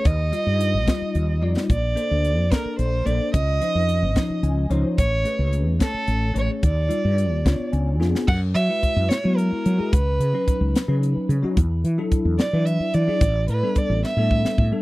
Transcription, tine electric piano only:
0.32 0.81 G3 medium
0.32 0.81 D#4 medium
0.32 0.81 F4 medium
0.32 0.81 D#5 medium
0.86 1.35 G3 medium
0.86 1.35 D#4 medium
0.86 1.36 F4 medium
0.86 1.36 D#5 medium
1.42 1.69 G3 medium
1.42 1.69 D#4 medium
1.42 1.70 F4 medium
1.42 1.70 D5 medium
1.95 2.44 A#3 medium
1.95 2.45 D4 medium
1.95 2.45 A4 medium
1.95 2.45 C5 medium
2.51 3.00 A#3 medium
2.51 3.00 D4 medium
2.51 3.00 A4 medium
2.51 3.00 D5 medium
3.05 3.33 A#3 medium
3.05 3.34 D4 medium
3.05 3.34 A4 medium
3.05 3.34 C5 medium
3.61 4.09 F3 medium
3.61 4.10 C#4 medium
3.61 4.10 D#4 medium
3.61 4.10 C5 medium
4.15 4.64 F3 medium
4.15 4.64 C#4 medium
4.15 4.65 D#4 medium
4.15 4.65 D#5 medium
4.43 4.69 G#5 medium
4.70 4.98 F3 medium
4.70 4.98 C#4 medium
4.70 4.98 D#4 medium
4.70 4.99 C5 medium
4.70 4.96 C#5 medium
5.24 5.74 A3 medium
5.24 5.74 C#4 medium
5.24 5.74 G#4 medium
5.24 5.74 B4 medium
5.79 6.28 A3 medium
5.79 6.28 C#4 medium
5.79 6.29 A4 medium
5.79 6.29 C#5 medium
6.34 6.62 A3 medium
6.34 6.62 C#4 medium
6.34 6.63 G#4 medium
6.34 6.63 C#5 medium
6.89 7.38 G3 medium
6.89 7.38 D#4 medium
6.89 7.38 F4 medium
6.89 7.39 D5 medium
7.45 7.93 B3 medium
7.45 7.94 D4 medium
7.45 7.94 F4 medium
7.45 7.94 C#5 medium
7.73 8.24 G#5 medium
8.00 8.27 B3 medium
8.00 8.28 D4 medium
8.00 8.28 F4 medium
8.00 8.28 G#4 medium
8.69 9.17 G#3 medium
8.69 9.17 E4 medium
8.69 9.18 F#4 medium
8.69 9.18 B4 medium
9.23 9.72 G#3 medium
9.23 9.73 B3 medium
9.23 9.72 E4 medium
9.23 9.72 F#4 medium
9.78 9.92 G#3 medium
9.78 9.92 E4 medium
9.78 9.93 F#4 medium
9.78 9.93 G#4 medium
10.33 10.82 F#3 medium
10.33 10.82 C#4 medium
10.33 10.82 D#4 medium
10.33 10.83 B4 medium
10.88 11.37 F#3 medium
10.88 11.37 C#4 medium
10.88 11.37 D#4 medium
10.88 11.37 B4 medium
11.43 11.57 F#3 medium
11.43 11.57 C#4 medium
11.43 11.57 D#4 medium
11.43 11.57 F#4 loud
11.98 12.46 F#3 medium
11.98 12.47 D4 medium
11.98 12.47 E4 medium
11.98 12.47 A4 medium
12.53 13.01 F#3 medium
12.53 13.02 D4 medium
12.53 13.02 E4 medium
12.53 13.02 B4 medium
13.07 13.21 F#3 medium
13.07 13.21 D4 medium
13.07 13.22 E4 medium
13.07 13.22 G#4 medium
13.63 14.11 G3 medium
13.63 14.11 B3 medium
13.63 14.12 D4 medium
13.63 14.12 A4 medium
14.17 14.66 G3 medium
14.17 14.66 B3 medium
14.17 14.66 D4 medium
14.17 14.66 A4 medium
14.72 14.81 G3 medium
14.72 14.81 B3 medium
14.72 14.81 D4 medium
14.72 14.81 A4 medium

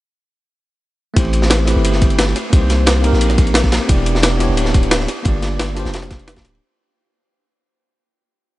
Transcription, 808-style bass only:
1.16 1.75 A1 loud
1.76 2.34 G1 medium
2.53 3.11 C2 loud
3.13 3.79 A#1 medium
3.89 4.48 E1 loud
4.49 5.07 D1 medium
5.25 5.84 G1 loud
5.85 6.46 F1 medium
6.45 6.60 D1 medium

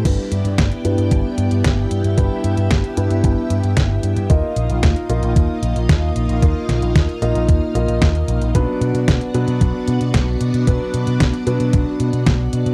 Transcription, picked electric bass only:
0.05 0.15 G1 loud
0.32 0.42 G2 medium
0.45 0.55 G2 medium
0.58 0.68 G1 medium
0.85 0.95 G2 medium
0.98 1.08 G2 loud
1.11 1.22 G1 loud
1.38 1.48 G2 medium
1.51 1.61 G2 medium
1.65 1.85 G1 medium
1.91 2.01 G2 medium
2.04 2.14 G2 loud
2.18 2.28 G1 medium
2.44 2.54 G2 medium
2.57 2.67 G2 medium
2.71 2.81 G1 medium
2.97 3.07 G2 medium
3.11 3.21 G2 loud
3.24 3.34 G1 loud
3.50 3.61 G2 medium
3.64 3.74 G2 medium
3.77 3.97 G1 loud
4.03 4.14 G2 medium
4.17 4.27 G2 medium
4.30 4.40 D#2 loud
4.56 4.67 A#1 medium
4.70 4.80 A#1 loud
4.83 4.93 D#2 medium
5.09 5.20 A#1 medium
5.23 5.33 A#1 loud
5.36 5.46 D#2 loud
5.62 5.73 A#1 medium
5.76 5.86 A#1 medium
5.89 6.10 D#2 loud
6.16 6.26 A#1 medium
6.29 6.39 A#1 medium
6.42 6.53 D#2 medium
6.69 6.79 A#1 medium
6.82 6.92 A#1 medium
6.95 7.06 D#2 medium
7.22 7.32 A#1 medium
7.35 7.45 A#1 loud
7.49 7.59 D#2 medium
7.75 7.85 A#1 medium
7.88 7.98 A#1 medium
8.02 8.22 D#2 medium
8.28 8.38 A#1 medium
8.41 8.52 A#1 medium
8.55 8.65 B1 medium
8.81 8.91 B2 medium
8.95 9.05 B2 medium
9.08 9.18 B1 medium
9.34 9.45 B2 medium
9.48 9.58 B2 loud
9.61 9.71 B1 loud
9.88 9.98 B2 medium
10.01 10.11 B2 medium
10.14 10.34 B1 medium
10.41 10.51 B2 medium
10.54 10.64 B2 loud
10.67 10.77 B1 medium
10.94 11.04 B2 medium
11.07 11.17 B2 loud
11.20 11.30 B1 medium
11.47 11.57 B2 medium
11.60 11.70 B2 loud
11.73 11.84 B1 loud
12.00 12.10 B2 medium
12.13 12.23 B2 medium
12.26 12.47 B1 loud
12.53 12.63 B2 medium
12.66 12.74 B2 loud

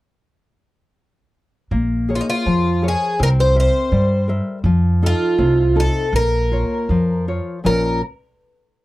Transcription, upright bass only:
1.71 2.20 A#1 medium
2.46 2.94 F2 medium
3.20 3.67 C2 medium
3.92 4.39 G2 medium
4.64 5.12 F2 medium
5.38 5.87 C2 medium
6.13 6.62 A#1 medium
6.89 7.39 F2 medium
7.65 8.00 A#1 medium

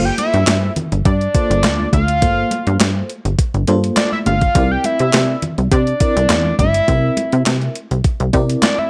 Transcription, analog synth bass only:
0.00 0.12 G1 loud
0.34 0.44 G2 loud
0.47 0.70 G2 loud
0.92 1.03 G1 medium
1.06 1.28 G2 loud
1.50 1.66 G1 loud
1.64 1.86 D2 medium
1.93 2.24 D2 medium
2.22 2.45 G1 loud
2.67 2.77 G2 loud
2.81 3.03 G2 loud
3.25 3.36 G1 medium
3.54 3.65 G1 medium
3.68 3.91 G2 medium
4.26 4.49 G1 loud
4.55 4.78 C2 loud
5.00 5.11 C3 medium
5.14 5.36 C3 loud
5.58 5.69 C2 medium
5.72 5.94 C3 loud
6.16 6.27 C2 medium
6.30 6.53 E2 medium
6.59 6.82 G1 medium
6.88 7.11 C2 loud
7.33 7.43 C3 medium
7.47 7.69 C3 loud
7.91 8.02 C2 medium
8.20 8.31 C2 medium
8.34 8.56 C3 medium

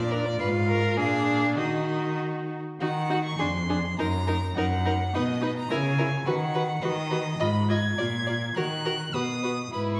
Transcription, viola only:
0.00 0.14 F4 medium
0.13 0.27 D4 medium
0.26 0.40 F4 medium
0.41 0.98 F4 medium
0.97 1.60 D4 medium
1.58 2.60 D#4 medium
2.81 2.89 D#4 medium
3.09 3.17 D#4 medium
3.40 3.48 D4 medium
3.69 3.77 D4 medium
3.99 4.07 D#4 medium
4.28 4.36 D#4 medium
4.57 4.65 D#4 medium
4.85 4.93 D#4 medium
5.14 5.22 D#4 medium
5.41 5.49 D#4 medium
5.70 5.78 E4 medium
5.99 6.07 E4 medium
6.27 6.35 F#4 medium
6.55 6.63 F#4 medium
6.83 6.91 F#4 medium
7.11 7.19 F#4 medium
7.40 7.48 F4 medium
7.69 7.77 F4 medium
7.99 8.07 F4 medium
8.28 8.36 F4 medium
8.57 8.65 F#4 medium
8.85 8.93 F#4 soft
9.14 9.22 F#4 soft
9.44 9.52 F#4 soft
9.72 9.99 E4 medium

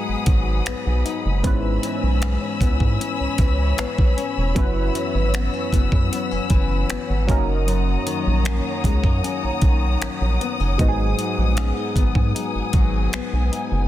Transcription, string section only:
0.00 1.41 G#4 medium
0.00 1.41 F#5 medium
0.00 7.25 B5 medium
0.00 1.41 D#6 medium
1.44 7.25 C#5 medium
1.44 4.53 G#5 medium
1.44 4.53 E6 medium
4.56 13.87 F#5 medium
4.56 7.26 E6 medium
7.28 10.76 C#5 medium
7.28 10.76 A#5 medium
7.28 13.87 D#6 medium
10.80 13.87 B3 medium
10.80 13.87 G#5 medium

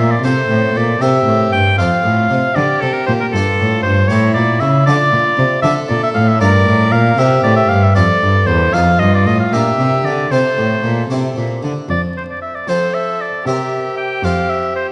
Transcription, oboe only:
0.00 0.12 E5 medium
0.11 0.24 D5 medium
0.24 0.79 C5 medium
0.77 1.03 D5 medium
1.02 1.52 E5 medium
1.52 1.77 G5 medium
1.78 2.57 F5 loud
2.55 2.82 D5 medium
2.81 2.95 A4 medium
2.94 3.06 A#4 medium
3.06 3.12 C5 medium
3.20 3.26 A#4 medium
3.32 3.82 A4 medium
3.83 4.10 C5 medium
4.09 4.33 C#5 medium
4.34 4.62 D5 medium
4.60 4.86 E5 medium
4.86 5.62 D5 loud
5.62 5.74 E5 loud
5.89 6.02 D5 medium
6.03 6.09 E5 medium
6.15 6.30 F5 medium
6.28 6.40 E5 medium
6.41 6.93 D5 loud
6.92 7.20 F5 loud
7.19 7.43 E5 loud
7.44 7.56 D5 medium
7.56 7.70 E5 loud
7.69 7.85 F5 loud
7.83 7.95 E5 medium
7.95 8.48 D5 loud
8.47 8.75 C5 medium
8.74 9.01 F5 loud
8.99 9.12 D#5 medium
9.15 9.28 D5 medium
9.27 9.39 D#5 medium
9.40 9.55 F5 medium
9.53 10.07 E5 loud
10.05 10.33 D5 medium
10.31 11.10 C5 medium
11.90 12.02 D5 medium
12.17 12.23 C5 medium
12.30 12.41 D5 medium
12.42 12.57 E5 medium
12.55 12.70 D5 medium
12.69 12.95 C5 medium
12.94 13.23 E5 medium
13.21 13.46 D5 medium
13.46 13.97 E5 medium
13.97 14.26 G5 medium
14.24 14.51 F5 medium
14.49 14.75 E5 medium
14.76 14.87 C5 medium

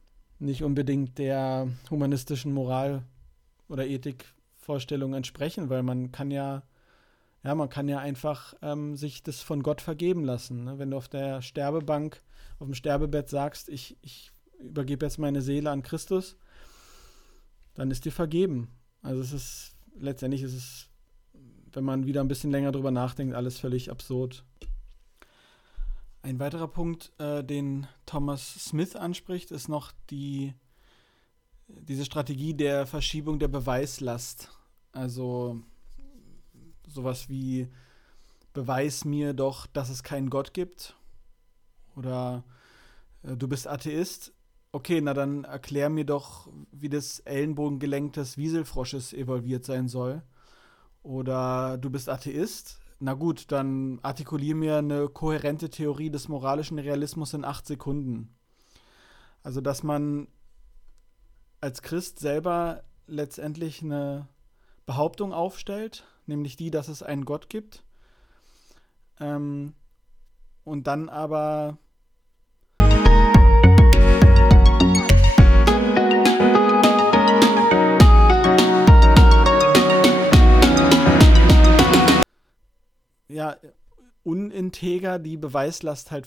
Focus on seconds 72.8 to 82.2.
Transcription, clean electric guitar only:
73.06 75.05 A#4 loud
75.68 75.76 G#4 medium
75.97 76.57 F#4 medium
76.55 76.83 G#4 medium
76.84 77.13 G#4 loud
77.13 77.97 A#4 medium
78.01 78.31 G#4 medium
78.30 78.84 F#4 medium
78.88 79.16 A#4 loud
79.17 79.46 A#4 loud
79.46 80.29 C#5 loud
80.33 80.63 F#4 medium
80.62 81.20 C#4 medium
81.20 81.28 D#4 medium
81.50 81.77 D#4 loud
81.79 82.23 F#4 loud

